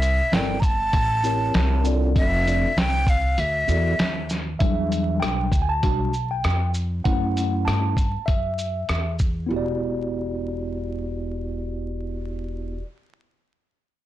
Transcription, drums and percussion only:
0.02 closed hi-hat soft
0.02 shaker soft
0.33 snare loud
0.33 closed hi-hat medium
0.62 kick medium
0.62 closed hi-hat medium
0.62 shaker medium
0.93 kick medium
0.93 closed hi-hat medium
1.24 shaker medium
1.54 snare loud
1.54 closed hi-hat medium
1.85 shaker medium
2.16 kick loud
2.16 closed hi-hat medium
2.47 closed hi-hat soft
2.47 shaker soft
2.78 snare loud
2.78 closed hi-hat medium
3.07 kick medium
3.07 closed hi-hat soft
3.07 shaker medium
3.38 closed hi-hat medium
3.68 shaker medium
3.99 snare loud
3.99 closed hi-hat medium
4.29 snare soft
4.29 shaker medium
4.60 kick loud
4.60 closed hi-hat medium
4.92 closed hi-hat soft
4.92 shaker soft
5.22 cross-stick loud
5.22 closed hi-hat medium
5.52 kick medium
5.52 closed hi-hat soft
5.52 shaker soft
5.83 kick medium
5.83 closed hi-hat medium
6.13 shaker soft
6.44 cross-stick loud
6.44 closed hi-hat medium
6.74 shaker medium
7.05 kick loud
7.05 closed hi-hat medium
7.37 closed hi-hat soft
7.37 shaker soft
7.68 cross-stick loud
7.68 closed hi-hat medium
7.97 kick medium
7.97 closed hi-hat soft
7.97 shaker soft
8.28 kick medium
8.28 closed hi-hat medium
8.58 shaker soft
8.89 cross-stick medium
8.89 closed hi-hat medium
9.19 kick medium
9.19 shaker medium

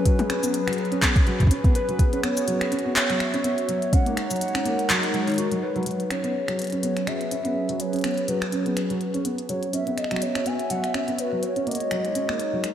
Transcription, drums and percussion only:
0.06 kick medium
0.06 closed hi-hat medium
0.19 closed hi-hat soft
0.19 high tom medium
0.30 finger snap medium
0.30 closed hi-hat medium
0.43 closed hi-hat soft
0.43 cabasa medium
0.54 closed hi-hat medium
0.68 finger snap medium
0.68 closed hi-hat soft
0.73 closed hi-hat medium
0.78 closed hi-hat soft
0.85 closed hi-hat soft
0.92 closed hi-hat soft
1.02 finger snap medium
1.02 kick medium
1.02 clap loud
1.02 closed hi-hat medium
1.16 kick loud
1.16 closed hi-hat soft
1.27 closed hi-hat soft
1.40 kick soft
1.40 closed hi-hat soft
1.43 kick medium
1.47 kick medium
1.47 closed hi-hat medium
1.64 kick loud
1.64 closed hi-hat soft
1.75 closed hi-hat medium
1.89 closed hi-hat soft
1.99 kick medium
1.99 closed hi-hat medium
2.13 closed hi-hat soft
2.23 finger snap medium
2.23 closed hi-hat medium
2.37 closed hi-hat soft
2.37 cabasa medium
2.48 closed hi-hat medium
2.61 finger snap medium
2.61 closed hi-hat soft
2.72 closed hi-hat medium
2.79 closed hi-hat soft
2.96 clap loud
2.96 closed hi-hat medium
3.10 finger snap soft
3.10 closed hi-hat soft
3.20 finger snap medium
3.20 closed hi-hat soft
3.34 closed hi-hat soft
3.44 closed hi-hat medium
3.58 closed hi-hat soft
3.69 closed hi-hat medium
3.82 closed hi-hat soft
3.93 kick medium
3.93 closed hi-hat loud
4.06 closed hi-hat soft
4.17 finger snap medium
4.17 closed hi-hat medium
4.31 closed hi-hat soft
4.31 cabasa medium
4.36 closed hi-hat soft
4.41 closed hi-hat medium
4.48 closed hi-hat soft
4.55 finger snap medium
4.55 closed hi-hat soft
4.66 closed hi-hat medium
4.79 closed hi-hat soft
4.90 finger snap medium
4.90 clap loud
4.90 closed hi-hat loud
5.03 closed hi-hat soft
5.14 closed hi-hat soft
5.28 closed hi-hat soft
5.30 closed hi-hat soft
5.32 closed hi-hat soft
5.34 closed hi-hat soft
5.36 closed hi-hat soft
5.38 closed hi-hat loud
5.52 closed hi-hat soft
5.76 closed hi-hat soft
5.83 closed hi-hat soft
5.86 closed hi-hat medium
5.91 closed hi-hat soft
6.00 closed hi-hat soft
6.10 finger snap medium
6.10 closed hi-hat medium
6.24 closed hi-hat soft
6.48 finger snap medium
6.48 closed hi-hat soft
6.59 closed hi-hat medium
6.62 closed hi-hat soft
6.64 closed hi-hat soft
6.67 closed hi-hat soft
6.70 closed hi-hat soft
6.72 closed hi-hat soft
6.83 closed hi-hat medium
6.97 finger snap soft
6.97 closed hi-hat soft
7.07 finger snap medium
7.07 closed hi-hat soft
7.21 closed hi-hat soft
7.31 closed hi-hat medium
7.45 closed hi-hat soft
7.69 closed hi-hat soft
7.80 closed hi-hat medium
7.93 closed hi-hat soft
7.96 closed hi-hat soft
7.99 closed hi-hat soft
8.01 finger snap medium
8.01 closed hi-hat soft
8.04 closed hi-hat medium
8.07 closed hi-hat soft
8.11 closed hi-hat soft
8.14 closed hi-hat soft
8.18 closed hi-hat soft
8.28 closed hi-hat medium
8.42 finger snap medium
8.42 closed hi-hat soft
8.52 closed hi-hat medium
8.66 closed hi-hat soft
8.77 finger snap medium
8.77 closed hi-hat medium
8.90 closed hi-hat soft
9.01 closed hi-hat soft
9.14 closed hi-hat soft
9.25 closed hi-hat medium
9.38 closed hi-hat soft
9.49 closed hi-hat medium
9.63 closed hi-hat soft
9.73 closed hi-hat medium
9.87 closed hi-hat soft
9.98 finger snap soft
9.98 closed hi-hat medium
10.04 finger snap soft
10.11 finger snap soft
10.11 closed hi-hat soft
10.16 finger snap medium
10.22 closed hi-hat medium
10.35 finger snap medium
10.35 closed hi-hat soft
10.46 closed hi-hat medium
10.60 closed hi-hat soft
10.70 closed hi-hat medium
10.84 finger snap soft
10.84 closed hi-hat soft
10.94 finger snap medium
10.94 closed hi-hat soft
11.08 closed hi-hat soft
11.19 closed hi-hat medium
11.43 closed hi-hat medium
11.56 closed hi-hat soft
11.67 closed hi-hat soft
11.71 closed hi-hat medium
11.75 closed hi-hat medium
11.80 closed hi-hat soft
11.91 finger snap medium
11.91 closed hi-hat medium
12.05 closed hi-hat soft
12.15 closed hi-hat medium
12.29 finger snap medium
12.40 closed hi-hat medium
12.64 finger snap medium
12.64 closed hi-hat medium

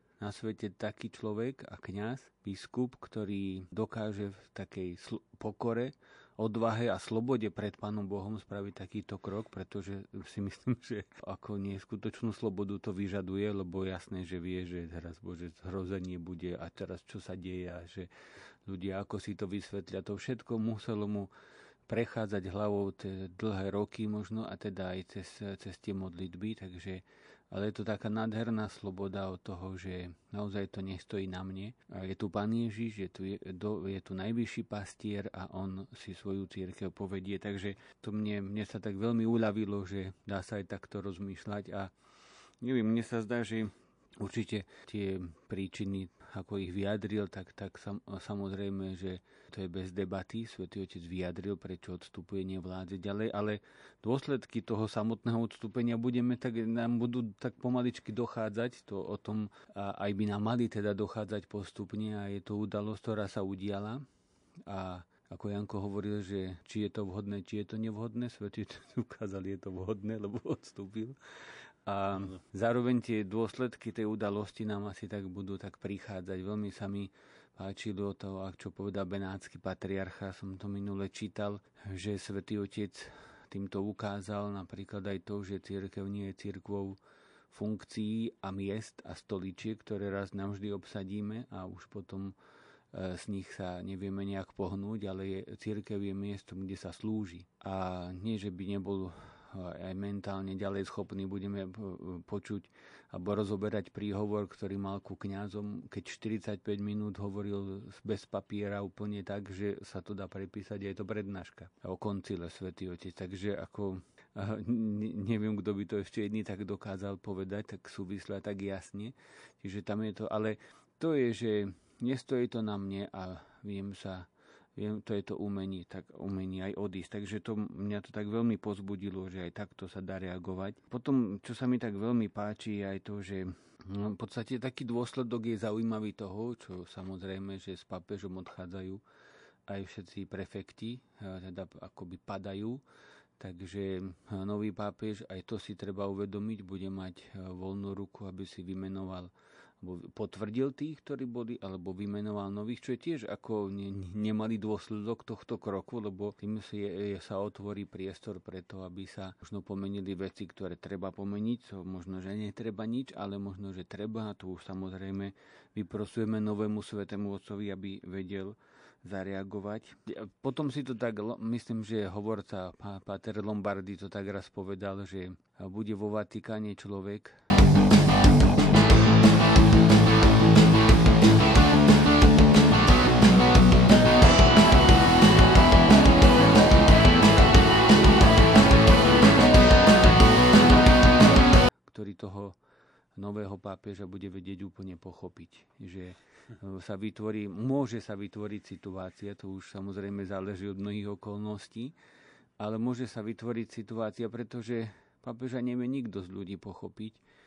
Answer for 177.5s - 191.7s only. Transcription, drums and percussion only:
177.58 kick loud
177.58 open hi-hat medium
177.90 snare loud
177.90 open hi-hat medium
178.24 kick loud
178.24 open hi-hat medium
178.40 kick medium
178.58 snare medium
178.75 snare medium
178.90 kick loud
178.90 crash medium
179.23 snare loud
179.23 open hi-hat medium
179.56 kick loud
179.56 open hi-hat medium
179.73 kick medium
179.89 snare loud
179.89 open hi-hat medium
180.23 kick loud
180.23 open hi-hat soft
180.55 snare loud
180.55 open hi-hat medium
180.89 kick loud
180.89 open hi-hat medium
181.06 kick medium
181.22 snare loud
181.22 open hi-hat medium
181.55 kick loud
181.55 open hi-hat medium
181.88 snare loud
181.88 open hi-hat medium
182.21 kick loud
182.21 open hi-hat medium
182.39 kick medium
182.54 snare loud
182.54 open hi-hat medium
182.87 kick loud
182.87 open hi-hat medium
183.22 snare loud
183.22 open hi-hat medium
183.55 kick loud
183.55 open hi-hat medium
183.72 kick medium
183.89 snare loud
183.89 open hi-hat medium
184.22 kick loud
184.22 crash loud
184.39 kick medium
184.56 snare loud
184.56 open hi-hat medium
184.72 kick loud
184.89 kick loud
184.89 open hi-hat medium
185.21 snare loud
185.21 open hi-hat medium
185.39 kick medium
185.55 kick loud
185.55 open hi-hat medium
185.72 kick loud
185.90 snare loud
185.90 open hi-hat medium
186.06 kick loud
186.22 kick loud
186.22 open hi-hat medium
186.55 snare loud
186.55 open hi-hat medium
186.71 kick loud
186.88 kick loud
186.88 open hi-hat medium
187.05 kick medium
187.22 snare loud
187.22 open hi-hat medium
187.38 kick loud
187.55 kick loud
187.55 open hi-hat medium
187.89 snare loud
187.89 open hi-hat medium
188.04 kick loud
188.21 kick loud
188.21 open hi-hat medium
188.38 kick medium
188.55 snare loud
188.55 open hi-hat medium
188.71 kick loud
188.87 kick loud
188.87 open hi-hat medium
189.22 snare loud
189.22 open hi-hat medium
189.39 snare medium
189.54 kick loud
189.54 crash loud
189.71 kick loud
189.87 snare loud
189.87 open hi-hat medium
190.04 kick loud
190.20 kick loud
190.20 open hi-hat medium
190.53 snare loud
190.53 open hi-hat medium
190.70 kick medium
190.86 kick loud
190.86 open hi-hat medium
191.03 kick medium
191.20 snare loud
191.20 open hi-hat medium
191.36 kick loud
191.53 kick loud
191.53 open hi-hat medium

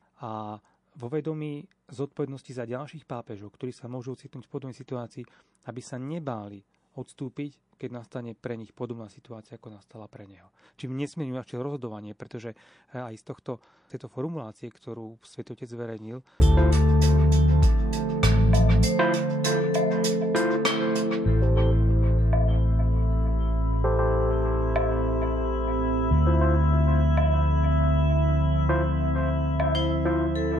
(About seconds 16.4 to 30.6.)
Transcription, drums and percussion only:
16.41 kick loud
16.41 closed hi-hat medium
16.72 closed hi-hat soft
17.01 closed hi-hat medium
17.32 closed hi-hat soft
17.63 kick loud
17.63 closed hi-hat medium
17.93 closed hi-hat soft
18.23 cross-stick medium
18.23 closed hi-hat medium
18.53 closed hi-hat soft
18.53 low woodblock medium
18.83 closed hi-hat medium
19.13 closed hi-hat soft
19.44 closed hi-hat medium
19.74 closed hi-hat soft
19.74 low woodblock medium
20.04 closed hi-hat medium
20.36 closed hi-hat soft
20.65 cross-stick medium
20.65 closed hi-hat medium
20.95 closed hi-hat soft
22.33 low woodblock medium
24.76 low woodblock medium
27.17 low woodblock medium
29.60 low woodblock medium

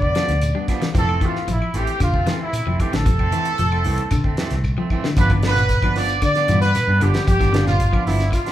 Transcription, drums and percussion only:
0.02 kick medium
0.15 snare medium
0.15 closed hi-hat soft
0.15 shekere soft
0.28 snare soft
0.28 closed hi-hat soft
0.41 closed hi-hat medium
0.41 claves medium
0.41 shekere medium
0.68 kick medium
0.68 snare soft
0.68 closed hi-hat soft
0.68 claves medium
0.68 shekere soft
0.82 snare medium
0.82 closed hi-hat soft
0.95 kick medium
0.95 closed hi-hat medium
0.95 shekere medium
1.09 claves medium
1.21 kick medium
1.21 closed hi-hat soft
1.21 shekere soft
1.36 snare soft
1.48 closed hi-hat medium
1.48 shekere medium
1.62 claves medium
1.74 closed hi-hat medium
1.74 shekere soft
1.87 closed hi-hat soft
2.00 kick medium
2.00 closed hi-hat medium
2.00 claves medium
2.00 shekere medium
2.14 kick medium
2.27 snare medium
2.27 closed hi-hat soft
2.27 shekere soft
2.53 closed hi-hat medium
2.53 claves medium
2.53 shekere medium
2.80 kick medium
2.80 closed hi-hat medium
2.80 claves medium
2.80 shekere soft
2.93 snare medium
2.93 closed hi-hat medium
3.06 kick loud
3.06 closed hi-hat medium
3.06 shekere medium
3.19 kick medium
3.19 claves medium
3.32 closed hi-hat medium
3.32 shekere soft
3.45 closed hi-hat soft
3.58 closed hi-hat medium
3.58 shekere medium
3.72 claves medium
3.84 open hi-hat medium
3.84 shekere soft
3.98 closed hi-hat soft
4.11 kick medium
4.11 closed hi-hat medium
4.11 claves medium
4.11 shekere loud
4.24 kick medium
4.37 snare medium
4.37 closed hi-hat medium
4.37 shekere soft
4.50 snare soft
4.50 closed hi-hat soft
4.64 kick soft
4.64 claves medium
4.64 shekere medium
4.90 kick medium
4.90 claves medium
4.90 shekere soft
5.04 snare medium
5.17 kick medium
5.17 closed hi-hat medium
5.17 shekere medium
5.30 kick medium
5.30 closed hi-hat soft
5.30 claves medium
5.42 snare medium
5.42 closed hi-hat medium
5.42 shekere soft
5.56 snare soft
5.56 closed hi-hat soft
5.56 shekere loud
5.69 kick medium
5.69 closed hi-hat medium
5.69 shekere medium
5.82 kick medium
5.82 closed hi-hat soft
5.82 claves medium
5.96 snare soft
5.96 open hi-hat medium
5.96 shekere soft
6.08 closed hi-hat soft
6.08 shekere medium
6.22 kick medium
6.22 closed hi-hat medium
6.22 claves medium
6.22 shekere medium
6.35 snare soft
6.35 closed hi-hat soft
6.48 closed hi-hat soft
6.48 shekere medium
6.62 snare soft
6.62 closed hi-hat soft
6.75 snare soft
6.75 closed hi-hat medium
6.75 claves medium
6.75 shekere medium
7.01 closed hi-hat medium
7.01 claves medium
7.01 shekere soft
7.14 snare medium
7.14 closed hi-hat soft
7.14 shekere medium
7.27 kick loud
7.27 closed hi-hat medium
7.27 shekere medium
7.41 kick medium
7.41 snare soft
7.41 closed hi-hat soft
7.41 claves medium
7.54 snare medium
7.54 closed hi-hat medium
7.54 shekere soft
7.67 snare soft
7.67 closed hi-hat soft
7.67 shekere loud
7.80 kick medium
7.80 closed hi-hat medium
7.80 shekere medium
7.93 kick medium
7.93 claves medium
8.07 snare soft
8.07 open hi-hat medium
8.07 shekere soft
8.20 snare soft
8.20 closed hi-hat soft
8.20 shekere medium
8.33 kick medium
8.33 closed hi-hat medium
8.33 claves medium
8.33 shekere medium
8.46 snare soft
8.46 closed hi-hat soft

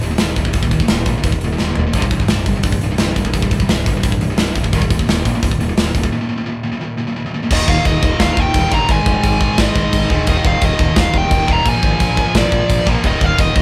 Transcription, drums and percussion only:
0.01 open hi-hat medium
0.18 snare loud
0.18 open hi-hat medium
0.36 kick medium
0.36 open hi-hat soft
0.45 kick medium
0.53 kick medium
0.53 open hi-hat medium
0.63 kick medium
0.71 kick medium
0.71 open hi-hat medium
0.80 kick medium
0.88 snare loud
0.88 open hi-hat medium
1.06 kick medium
1.06 open hi-hat medium
1.23 kick loud
1.23 open hi-hat medium
1.32 kick medium
1.41 open hi-hat medium
1.58 snare medium
1.75 floor tom medium
1.93 kick loud
1.93 open hi-hat medium
2.02 kick medium
2.11 kick medium
2.11 open hi-hat medium
2.20 kick medium
2.28 snare loud
2.28 open hi-hat medium
2.46 kick medium
2.46 open hi-hat medium
2.63 kick loud
2.63 open hi-hat medium
2.72 kick medium
2.81 open hi-hat medium
2.98 snare loud
2.98 open hi-hat medium
3.16 kick medium
3.16 open hi-hat medium
3.25 kick medium
3.33 kick medium
3.33 open hi-hat medium
3.42 kick medium
3.51 kick medium
3.51 open hi-hat medium
3.60 kick medium
3.69 snare loud
3.69 open hi-hat medium
3.86 kick medium
3.86 open hi-hat medium
4.03 kick loud
4.03 open hi-hat medium
4.12 kick medium
4.21 open hi-hat soft
4.38 snare loud
4.38 open hi-hat medium
4.55 kick medium
4.55 open hi-hat soft
4.64 kick medium
4.73 kick medium
4.73 open hi-hat medium
4.82 kick medium
4.90 kick medium
4.90 open hi-hat medium
4.99 kick medium
5.09 snare loud
5.09 open hi-hat medium
5.25 kick medium
5.25 open hi-hat medium
5.43 kick loud
5.43 open hi-hat medium
5.51 kick medium
5.61 open hi-hat medium
5.77 snare loud
5.77 open hi-hat medium
5.95 kick medium
5.95 open hi-hat medium
6.03 kick medium
7.51 kick medium
7.51 crash loud
7.51 crash medium
7.68 kick loud
7.85 kick medium
7.85 crash medium
8.03 kick loud
8.20 kick medium
8.20 snare loud
8.20 crash medium
8.37 kick medium
8.54 kick medium
8.54 crash medium
8.72 kick medium
8.88 kick loud
8.88 crash medium
9.06 kick loud
9.23 kick medium
9.23 crash medium
9.41 kick loud
9.58 kick loud
9.58 snare loud
9.58 crash medium
9.76 kick medium
9.93 kick loud
9.93 crash medium
10.10 kick medium
10.27 kick loud
10.27 crash medium
10.45 kick loud
10.61 kick medium
10.61 crash medium
10.79 kick loud
10.96 kick loud
10.96 snare loud
10.96 crash medium
11.14 kick medium
11.31 kick loud
11.31 crash medium
11.48 kick medium
11.65 kick loud
11.65 crash medium
11.83 kick loud
12.00 kick loud
12.00 crash medium
12.17 kick medium
12.35 kick medium
12.35 snare loud
12.35 crash medium
12.52 kick medium
12.70 kick medium
12.70 crash medium
12.87 kick medium
13.04 kick medium
13.04 crash medium
13.21 kick loud
13.38 kick loud
13.38 crash medium
13.56 kick loud

